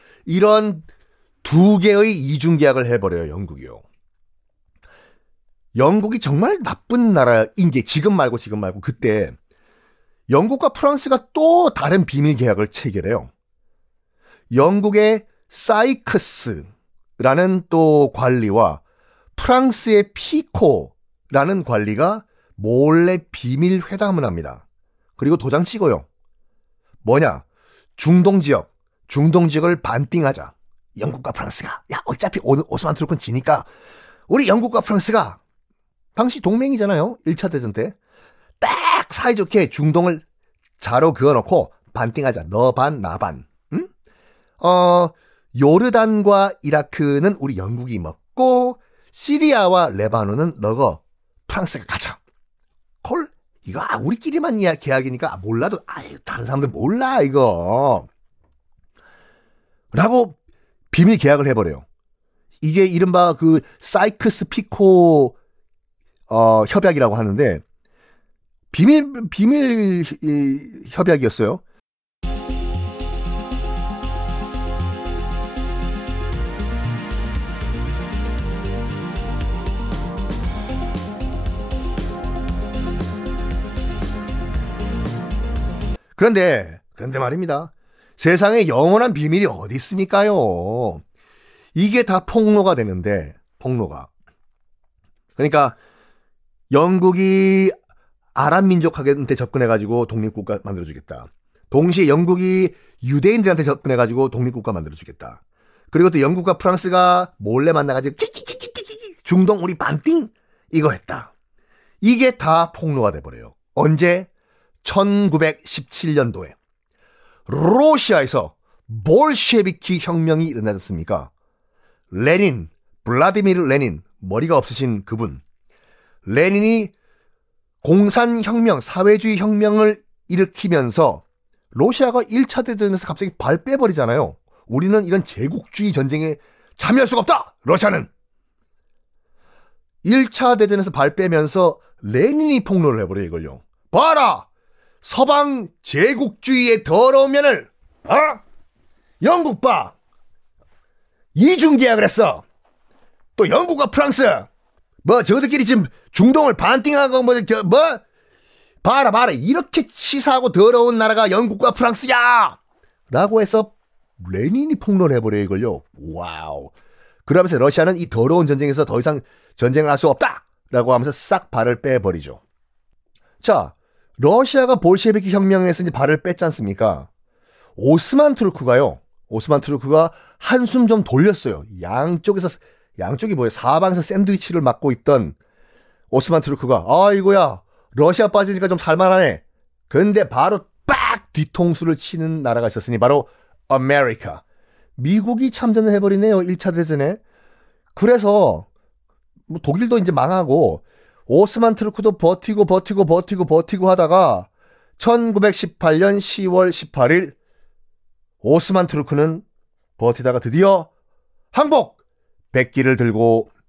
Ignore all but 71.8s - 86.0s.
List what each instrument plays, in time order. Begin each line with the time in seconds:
72.22 detuned saw bass F1, synth arpeggio sound F3, supersaw synth C4 F4 G#4, closed hi-hat
72.36 synth arpeggio sound G#3, closed hi-hat
72.48 detuned saw bass F1, synth arpeggio sound C4, closed hi-hat
72.61 detuned saw bass F1, synth arpeggio sound F4, closed hi-hat
72.74 detuned saw bass F2, synth arpeggio sound F3, closed hi-hat
72.87 synth arpeggio sound G#3, closed hi-hat
72.99 detuned saw bass D#1, synth arpeggio sound C4, closed hi-hat
73.12 detuned saw bass F1, synth arpeggio sound F4, closed hi-hat
73.25 detuned saw bass F1, synth arpeggio sound F3, closed hi-hat
73.38 synth arpeggio sound G#3, closed hi-hat
73.51 detuned saw bass F1, synth arpeggio sound C4, closed hi-hat
73.64 detuned saw bass F1, synth arpeggio sound F4, closed hi-hat
73.77 detuned saw bass F1, synth arpeggio sound F3, closed hi-hat
73.90 synth arpeggio sound G#3, closed hi-hat
74.02 detuned saw bass F1, synth arpeggio sound C4, closed hi-hat
74.15 detuned saw bass F1, synth arpeggio sound F4, closed hi-hat
74.28 detuned saw bass F1, synth arpeggio sound F3, closed hi-hat
74.41 synth arpeggio sound G#3, closed hi-hat
74.54 detuned saw bass F1, synth arpeggio sound C4, closed hi-hat
74.66 detuned saw bass F1, synth arpeggio sound F4, closed hi-hat
74.79 detuned saw bass F2, synth arpeggio sound F3, closed hi-hat
74.92 synth arpeggio sound G#3, closed hi-hat
75.05 detuned saw bass D#1, synth arpeggio sound C4, closed hi-hat
75.18 detuned saw bass F1, synth arpeggio sound F4, closed hi-hat
75.30 detuned saw bass F1, synth arpeggio sound F3, closed hi-hat
75.43 synth arpeggio sound G#3, closed hi-hat
75.56 detuned saw bass F1, synth arpeggio sound C4, closed hi-hat
75.69 detuned saw bass F1, synth arpeggio sound F4, closed hi-hat
75.82 detuned saw bass F1, synth arpeggio sound F3, closed hi-hat
75.95 synth arpeggio sound G#3, closed hi-hat
76.07 detuned saw bass F1, synth arpeggio sound C4, closed hi-hat
76.20 detuned saw bass F1, synth arpeggio sound F4, closed hi-hat
76.32 detuned saw bass A#1, synth arpeggio sound D3, supersaw synth G#3 A#3 D4 A#4, kick, closed hi-hat
76.46 synth arpeggio sound F3, closed hi-hat
76.59 detuned saw bass A#1, synth arpeggio sound G#3, closed hi-hat
76.71 detuned saw bass A#1, synth arpeggio sound A#3, closed hi-hat
76.84 detuned saw bass A#2, synth arpeggio sound D3, closed hi-hat
76.97 synth arpeggio sound F3, closed hi-hat
77.10 detuned saw bass G#1, synth arpeggio sound G#3, kick, closed hi-hat
77.23 detuned saw bass A#1, synth arpeggio sound A#3, closed hi-hat
77.35 detuned saw bass A#1, synth arpeggio sound D3, kick, closed hi-hat
77.48 synth arpeggio sound F3, closed hi-hat
77.60 detuned saw bass A#1, synth arpeggio sound G#3, kick, closed hi-hat
77.74 detuned saw bass A#1, synth arpeggio sound A#3, closed hi-hat
77.86 detuned saw bass A#1, synth arpeggio sound D3, closed hi-hat
77.99 synth arpeggio sound F3, closed hi-hat
78.12 detuned saw bass A#1, synth arpeggio sound G#3, closed hi-hat
78.25 detuned saw bass A#1, synth arpeggio sound A#3, closed hi-hat
78.38 detuned saw bass G1, synth arpeggio sound D3, supersaw synth G3 A#4, kick, closed hi-hat
78.51 synth arpeggio sound F3, closed hi-hat
78.64 detuned saw bass G1, synth arpeggio sound G3, closed hi-hat
78.76 detuned saw bass G1, synth arpeggio sound A#3, closed hi-hat
78.89 detuned saw bass G2, synth arpeggio sound D3, closed hi-hat
79.02 synth arpeggio sound F3, closed hi-hat
79.15 detuned saw bass F1, synth arpeggio sound G3, kick, closed hi-hat
79.28 detuned saw bass G1, synth arpeggio sound A#3, closed hi-hat
79.40 detuned saw bass G1, synth arpeggio sound D3, kick, closed hi-hat
79.53 synth arpeggio sound F3, closed hi-hat
79.66 detuned saw bass G1, synth arpeggio sound G3, kick, closed hi-hat
79.79 detuned saw bass G1, synth arpeggio sound A#3, closed hi-hat
79.92 detuned saw bass F1, synth arpeggio sound D3, snare, closed hi-hat
80.05 synth arpeggio sound F3, closed hi-hat
80.17 detuned saw bass G1, synth arpeggio sound G3, kick, closed hi-hat
80.30 detuned saw bass G1, synth arpeggio sound A#3, snare, closed hi-hat
80.43 detuned saw bass F1, synth arpeggio sound F3, supersaw synth G#3 C4 F4, kick, closed hi-hat, crash
80.56 synth arpeggio sound G#3, closed hi-hat
80.69 detuned saw bass F1, synth arpeggio sound C4, closed hi-hat
80.81 detuned saw bass F1, synth arpeggio sound F4, closed hi-hat
80.94 detuned saw bass F2, synth arpeggio sound F3, snare, closed hi-hat
81.07 synth arpeggio sound G#3, closed hi-hat
81.20 detuned saw bass D#1, synth arpeggio sound C4, kick, closed hi-hat
81.33 detuned saw bass F1, synth arpeggio sound F4, closed hi-hat
81.46 detuned saw bass F1, synth arpeggio sound F3, kick, closed hi-hat
81.59 synth arpeggio sound G#3, closed hi-hat
81.71 detuned saw bass F1, synth arpeggio sound C4, kick, closed hi-hat
81.84 detuned saw bass F1, synth arpeggio sound F4, closed hi-hat
81.97 detuned saw bass F1, synth arpeggio sound F3, snare, closed hi-hat
82.10 synth arpeggio sound G#3, closed hi-hat
82.23 detuned saw bass F1, synth arpeggio sound C4, closed hi-hat
82.36 detuned saw bass F1, synth arpeggio sound F4, closed hi-hat
82.48 detuned saw bass F1, synth arpeggio sound F3, kick, closed hi-hat
82.61 synth arpeggio sound G#3, closed hi-hat
82.73 detuned saw bass F1, synth arpeggio sound C4, closed hi-hat
82.86 detuned saw bass F1, synth arpeggio sound F4, closed hi-hat
83.00 detuned saw bass F2, synth arpeggio sound F3, snare, closed hi-hat
83.12 synth arpeggio sound G#3, closed hi-hat
83.25 detuned saw bass D#1, synth arpeggio sound C4, closed hi-hat
83.38 detuned saw bass F1, synth arpeggio sound F4, closed hi-hat
83.51 detuned saw bass F1, synth arpeggio sound F3, kick, closed hi-hat
83.64 synth arpeggio sound G#3, closed hi-hat
83.76 detuned saw bass F1, synth arpeggio sound C4, kick, closed hi-hat
83.89 detuned saw bass F1, synth arpeggio sound F4, closed hi-hat
84.02 detuned saw bass F1, synth arpeggio sound F3, snare, closed hi-hat
84.15 synth arpeggio sound G#3, closed hi-hat
84.28 detuned saw bass F1, synth arpeggio sound C4, kick, closed hi-hat
84.41 detuned saw bass F1, synth arpeggio sound F4, closed hi-hat
84.54 detuned saw bass A#1, synth arpeggio sound D3, supersaw synth D3 F3 A#3, kick, closed hi-hat
84.67 synth arpeggio sound F3, closed hi-hat
84.79 detuned saw bass A#1, synth arpeggio sound G#3, closed hi-hat
84.92 detuned saw bass A#1, synth arpeggio sound A#3, closed hi-hat
85.04 detuned saw bass A#2, synth arpeggio sound D3, snare, closed hi-hat
85.18 synth arpeggio sound F3, closed hi-hat
85.31 detuned saw bass G#1, synth arpeggio sound G#3, kick, closed hi-hat
85.43 detuned saw bass A#1, synth arpeggio sound A#3, closed hi-hat
85.56 detuned saw bass A#1, synth arpeggio sound D3, kick, closed hi-hat
85.69 synth arpeggio sound F3, closed hi-hat
85.81 detuned saw bass A#1, synth arpeggio sound G#3, kick, closed hi-hat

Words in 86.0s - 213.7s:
그런데 그런데 말입니다. 세상에 영원한 비밀이 어디 있습니까요? 이게 다 폭로가 되는데 폭로가. 그러니까 영국이 아랍 민족한테 접근해가지고 독립국가 만들어주겠다. 동시에 영국이 유대인들한테 접근해가지고 독립국가 만들어주겠다. 그리고 또 영국과 프랑스가 몰래 만나가지고 중동 우리 반띵 이거 했다. 이게 다 폭로가 돼버려요. 언제? 1917년도에 러시아에서 볼셰비키 혁명이 일어났습니까? 레닌, 블라디미르 레닌, 머리가 없으신 그분. 레닌이 공산혁명, 사회주의 혁명을 일으키면서 러시아가 1차 대전에서 갑자기 발 빼버리잖아요. 우리는 이런 제국주의 전쟁에 참여할 수가 없다! 러시아는! 1차 대전에서 발 빼면서 레닌이 폭로를 해버려, 이걸요. 봐라! 서방 제국주의의 더러운 면을, 어? 영국 봐! 이중 계약을 했어! 또 영국과 프랑스! 뭐, 저들끼리 지금 중동을 반띵하고, 뭐, 저, 뭐? 봐라 봐라 이렇게 치사하고 더러운 나라가 영국과 프랑스야! 라고 해서 레닌이 폭로해버려 이걸요. 와우. 그러면서 러시아는 이 더러운 전쟁에서 더 이상 전쟁을 할수 없다! 라고 하면서 싹 발을 빼버리죠. 자, 러시아가 볼셰비키 혁명에서 이제 발을 뺐지 않습니까? 오스만 투르크가요. 오스만 투르크가 한숨 좀 돌렸어요. 양쪽에서 양쪽이 뭐예요? 사방에서 샌드위치를 맞고 있던 오스만 투르크가 아이고야 러시아 빠지니까 좀 살만하네. 근데 바로 빡 뒤통수를 치는 나라가 있었으니 바로 아메리카. 미국이 참전을 해버리네요. 1차 대전에. 그래서 뭐 독일도 이제 망하고 오스만 투르크도 버티고 버티고 버티고 버티고 하다가 1918년 10월 18일 오스만 투르크는 버티다가 드디어 항복! 백기를 들고